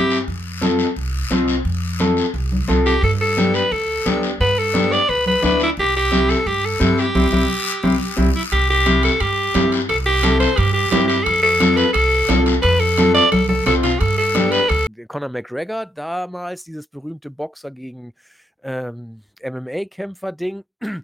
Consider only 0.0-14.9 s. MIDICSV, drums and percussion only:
0, 0, Header, 1, 2, 480
1, 0, Start_track
1, 0, Key_signature, 0, "major"
1, 0, Tempo, 343249
1, 393, Time_signature, 4, 2, 24, 8
1, 20794, End_track
2, 0, Start_track
2, 0, Title_t, "Drums"
2, 147, Note_on_c, 9, 73, 70
2, 286, Note_off_c, 9, 73, 0
2, 391, Note_on_c, 9, 74, 56
2, 531, Note_off_c, 9, 74, 0
2, 869, Note_on_c, 9, 73, 70
2, 874, Note_on_c, 9, 63, 84
2, 1009, Note_off_c, 9, 73, 0
2, 1014, Note_off_c, 9, 63, 0
2, 1103, Note_on_c, 9, 73, 67
2, 1243, Note_off_c, 9, 73, 0
2, 1348, Note_on_c, 9, 74, 64
2, 1488, Note_off_c, 9, 74, 0
2, 1826, Note_on_c, 9, 73, 66
2, 1833, Note_on_c, 9, 63, 76
2, 1966, Note_off_c, 9, 73, 0
2, 1973, Note_off_c, 9, 63, 0
2, 2066, Note_on_c, 9, 73, 68
2, 2206, Note_off_c, 9, 73, 0
2, 2309, Note_on_c, 9, 74, 65
2, 2449, Note_off_c, 9, 74, 0
2, 2792, Note_on_c, 9, 73, 71
2, 2800, Note_on_c, 9, 63, 77
2, 2932, Note_off_c, 9, 73, 0
2, 2940, Note_off_c, 9, 63, 0
2, 3034, Note_on_c, 9, 73, 65
2, 3174, Note_off_c, 9, 73, 0
2, 3274, Note_on_c, 9, 74, 60
2, 3414, Note_off_c, 9, 74, 0
2, 3521, Note_on_c, 9, 63, 66
2, 3661, Note_off_c, 9, 63, 0
2, 3759, Note_on_c, 9, 73, 63
2, 3761, Note_on_c, 9, 63, 78
2, 3899, Note_off_c, 9, 73, 0
2, 3901, Note_off_c, 9, 63, 0
2, 4001, Note_on_c, 9, 73, 65
2, 4140, Note_off_c, 9, 73, 0
2, 4246, Note_on_c, 9, 74, 57
2, 4386, Note_off_c, 9, 74, 0
2, 4723, Note_on_c, 9, 73, 66
2, 4724, Note_on_c, 9, 63, 81
2, 4862, Note_off_c, 9, 73, 0
2, 4864, Note_off_c, 9, 63, 0
2, 4955, Note_on_c, 9, 73, 70
2, 5095, Note_off_c, 9, 73, 0
2, 5202, Note_on_c, 9, 74, 61
2, 5341, Note_off_c, 9, 74, 0
2, 5679, Note_on_c, 9, 63, 73
2, 5680, Note_on_c, 9, 73, 62
2, 5819, Note_off_c, 9, 63, 0
2, 5819, Note_off_c, 9, 73, 0
2, 5918, Note_on_c, 9, 73, 63
2, 6057, Note_off_c, 9, 73, 0
2, 6163, Note_on_c, 9, 74, 64
2, 6303, Note_off_c, 9, 74, 0
2, 6636, Note_on_c, 9, 63, 80
2, 6642, Note_on_c, 9, 73, 66
2, 6776, Note_off_c, 9, 63, 0
2, 6782, Note_off_c, 9, 73, 0
2, 6883, Note_on_c, 9, 73, 62
2, 7022, Note_off_c, 9, 73, 0
2, 7120, Note_on_c, 9, 74, 63
2, 7260, Note_off_c, 9, 74, 0
2, 7357, Note_on_c, 9, 63, 63
2, 7497, Note_off_c, 9, 63, 0
2, 7593, Note_on_c, 9, 73, 67
2, 7599, Note_on_c, 9, 63, 74
2, 7733, Note_off_c, 9, 73, 0
2, 7739, Note_off_c, 9, 63, 0
2, 7829, Note_on_c, 9, 73, 65
2, 7969, Note_off_c, 9, 73, 0
2, 8069, Note_on_c, 9, 74, 64
2, 8209, Note_off_c, 9, 74, 0
2, 8556, Note_on_c, 9, 73, 72
2, 8562, Note_on_c, 9, 63, 81
2, 8696, Note_off_c, 9, 73, 0
2, 8702, Note_off_c, 9, 63, 0
2, 8800, Note_on_c, 9, 73, 64
2, 8940, Note_off_c, 9, 73, 0
2, 9045, Note_on_c, 9, 74, 59
2, 9185, Note_off_c, 9, 74, 0
2, 9524, Note_on_c, 9, 73, 62
2, 9525, Note_on_c, 9, 63, 72
2, 9664, Note_off_c, 9, 73, 0
2, 9665, Note_off_c, 9, 63, 0
2, 9759, Note_on_c, 9, 73, 61
2, 9899, Note_off_c, 9, 73, 0
2, 10002, Note_on_c, 9, 74, 85
2, 10003, Note_on_c, 9, 63, 87
2, 10142, Note_off_c, 9, 74, 0
2, 10143, Note_off_c, 9, 63, 0
2, 10234, Note_on_c, 9, 74, 90
2, 10240, Note_on_c, 9, 63, 80
2, 10374, Note_off_c, 9, 74, 0
2, 10379, Note_off_c, 9, 63, 0
2, 10949, Note_on_c, 9, 74, 77
2, 10963, Note_on_c, 9, 63, 100
2, 11088, Note_off_c, 9, 74, 0
2, 11102, Note_off_c, 9, 63, 0
2, 11438, Note_on_c, 9, 74, 85
2, 11443, Note_on_c, 9, 63, 86
2, 11577, Note_off_c, 9, 74, 0
2, 11583, Note_off_c, 9, 63, 0
2, 11913, Note_on_c, 9, 65, 64
2, 11917, Note_on_c, 9, 74, 64
2, 12053, Note_off_c, 9, 65, 0
2, 12057, Note_off_c, 9, 74, 0
2, 12392, Note_on_c, 9, 65, 62
2, 12401, Note_on_c, 9, 73, 66
2, 12404, Note_on_c, 9, 63, 74
2, 12532, Note_off_c, 9, 65, 0
2, 12541, Note_off_c, 9, 73, 0
2, 12544, Note_off_c, 9, 63, 0
2, 12630, Note_on_c, 9, 65, 59
2, 12642, Note_on_c, 9, 73, 72
2, 12770, Note_off_c, 9, 65, 0
2, 12782, Note_off_c, 9, 73, 0
2, 12871, Note_on_c, 9, 65, 66
2, 12878, Note_on_c, 9, 74, 63
2, 13011, Note_off_c, 9, 65, 0
2, 13018, Note_off_c, 9, 74, 0
2, 13355, Note_on_c, 9, 65, 64
2, 13355, Note_on_c, 9, 66, 68
2, 13356, Note_on_c, 9, 73, 66
2, 13360, Note_on_c, 9, 63, 76
2, 13495, Note_off_c, 9, 65, 0
2, 13495, Note_off_c, 9, 66, 0
2, 13496, Note_off_c, 9, 73, 0
2, 13500, Note_off_c, 9, 63, 0
2, 13595, Note_on_c, 9, 65, 56
2, 13602, Note_on_c, 9, 73, 66
2, 13735, Note_off_c, 9, 65, 0
2, 13742, Note_off_c, 9, 73, 0
2, 13834, Note_on_c, 9, 65, 58
2, 13842, Note_on_c, 9, 74, 67
2, 13973, Note_off_c, 9, 65, 0
2, 13982, Note_off_c, 9, 74, 0
2, 14309, Note_on_c, 9, 65, 69
2, 14314, Note_on_c, 9, 63, 73
2, 14318, Note_on_c, 9, 73, 78
2, 14449, Note_off_c, 9, 65, 0
2, 14453, Note_off_c, 9, 63, 0
2, 14458, Note_off_c, 9, 73, 0
2, 14548, Note_on_c, 9, 65, 57
2, 14564, Note_on_c, 9, 73, 67
2, 14688, Note_off_c, 9, 65, 0
2, 14703, Note_off_c, 9, 73, 0
2, 14788, Note_on_c, 9, 65, 68
2, 14797, Note_on_c, 9, 74, 67
2, 14928, Note_off_c, 9, 65, 0
2, 14937, Note_off_c, 9, 74, 0
2, 15267, Note_on_c, 9, 63, 76
2, 15270, Note_on_c, 9, 65, 68
2, 15270, Note_on_c, 9, 66, 73
2, 15279, Note_on_c, 9, 73, 69
2, 15407, Note_off_c, 9, 63, 0
2, 15410, Note_off_c, 9, 65, 0
2, 15410, Note_off_c, 9, 66, 0
2, 15418, Note_off_c, 9, 73, 0
2, 15516, Note_on_c, 9, 65, 53
2, 15518, Note_on_c, 9, 73, 73
2, 15655, Note_off_c, 9, 65, 0
2, 15657, Note_off_c, 9, 73, 0
2, 15750, Note_on_c, 9, 65, 70
2, 15754, Note_on_c, 9, 74, 69
2, 15890, Note_off_c, 9, 65, 0
2, 15894, Note_off_c, 9, 74, 0
2, 16228, Note_on_c, 9, 65, 70
2, 16231, Note_on_c, 9, 63, 80
2, 16235, Note_on_c, 9, 73, 76
2, 16368, Note_off_c, 9, 65, 0
2, 16371, Note_off_c, 9, 63, 0
2, 16375, Note_off_c, 9, 73, 0
2, 16462, Note_on_c, 9, 65, 55
2, 16472, Note_on_c, 9, 73, 61
2, 16602, Note_off_c, 9, 65, 0
2, 16612, Note_off_c, 9, 73, 0
2, 16701, Note_on_c, 9, 65, 68
2, 16719, Note_on_c, 9, 74, 67
2, 16841, Note_off_c, 9, 65, 0
2, 16859, Note_off_c, 9, 74, 0
2, 17182, Note_on_c, 9, 65, 66
2, 17182, Note_on_c, 9, 66, 69
2, 17191, Note_on_c, 9, 73, 71
2, 17197, Note_on_c, 9, 63, 81
2, 17322, Note_off_c, 9, 65, 0
2, 17322, Note_off_c, 9, 66, 0
2, 17331, Note_off_c, 9, 73, 0
2, 17336, Note_off_c, 9, 63, 0
2, 17426, Note_on_c, 9, 65, 57
2, 17434, Note_on_c, 9, 73, 70
2, 17565, Note_off_c, 9, 65, 0
2, 17574, Note_off_c, 9, 73, 0
2, 17662, Note_on_c, 9, 65, 69
2, 17677, Note_on_c, 9, 74, 68
2, 17802, Note_off_c, 9, 65, 0
2, 17817, Note_off_c, 9, 74, 0
2, 18144, Note_on_c, 9, 65, 67
2, 18156, Note_on_c, 9, 73, 74
2, 18159, Note_on_c, 9, 63, 89
2, 18284, Note_off_c, 9, 65, 0
2, 18296, Note_off_c, 9, 73, 0
2, 18299, Note_off_c, 9, 63, 0
2, 18385, Note_on_c, 9, 65, 62
2, 18397, Note_on_c, 9, 73, 71
2, 18524, Note_off_c, 9, 65, 0
2, 18537, Note_off_c, 9, 73, 0
2, 18626, Note_on_c, 9, 65, 62
2, 18629, Note_on_c, 9, 63, 112
2, 18635, Note_on_c, 9, 74, 60
2, 18766, Note_off_c, 9, 65, 0
2, 18769, Note_off_c, 9, 63, 0
2, 18775, Note_off_c, 9, 74, 0
2, 18862, Note_on_c, 9, 63, 86
2, 19002, Note_off_c, 9, 63, 0
2, 19107, Note_on_c, 9, 64, 63
2, 19109, Note_on_c, 9, 65, 69
2, 19116, Note_on_c, 9, 73, 67
2, 19247, Note_off_c, 9, 64, 0
2, 19248, Note_off_c, 9, 65, 0
2, 19255, Note_off_c, 9, 73, 0
2, 19346, Note_on_c, 9, 65, 52
2, 19347, Note_on_c, 9, 64, 62
2, 19353, Note_on_c, 9, 73, 71
2, 19485, Note_off_c, 9, 65, 0
2, 19487, Note_off_c, 9, 64, 0
2, 19493, Note_off_c, 9, 73, 0
2, 19586, Note_on_c, 9, 65, 63
2, 19594, Note_on_c, 9, 74, 71
2, 19726, Note_off_c, 9, 65, 0
2, 19734, Note_off_c, 9, 74, 0
2, 20063, Note_on_c, 9, 65, 66
2, 20076, Note_on_c, 9, 63, 82
2, 20077, Note_on_c, 9, 73, 73
2, 20203, Note_off_c, 9, 65, 0
2, 20216, Note_off_c, 9, 63, 0
2, 20217, Note_off_c, 9, 73, 0
2, 20303, Note_on_c, 9, 65, 60
2, 20312, Note_on_c, 9, 73, 66
2, 20442, Note_off_c, 9, 65, 0
2, 20452, Note_off_c, 9, 73, 0
2, 20547, Note_on_c, 9, 65, 60
2, 20551, Note_on_c, 9, 74, 65
2, 20687, Note_off_c, 9, 65, 0
2, 20691, Note_off_c, 9, 74, 0
2, 20794, End_track
0, 0, End_of_file